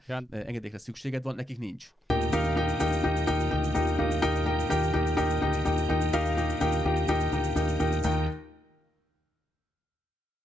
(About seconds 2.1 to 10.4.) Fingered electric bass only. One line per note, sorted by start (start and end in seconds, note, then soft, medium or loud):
2.10 2.29 D#2 loud
2.33 2.72 D#2 loud
2.81 3.00 D#2 medium
3.05 3.24 D#2 loud
3.29 3.48 D#2 medium
3.52 3.71 D2 medium
3.76 3.95 D#2 loud
4.00 4.19 D#2 loud
4.24 4.62 D#2 loud
4.71 4.90 D#2 loud
4.94 5.14 D#2 loud
5.18 5.38 D#2 loud
5.42 5.61 D2 medium
5.66 5.85 D#2 loud
5.90 6.09 D#2 loud
6.13 6.52 D#2 loud
6.61 6.80 D#2 loud
6.85 7.04 D#2 loud
7.08 7.27 D#2 loud
7.32 7.51 D2 medium
7.56 7.75 D#2 loud
7.80 7.99 D#2 loud
8.04 8.26 D#2 loud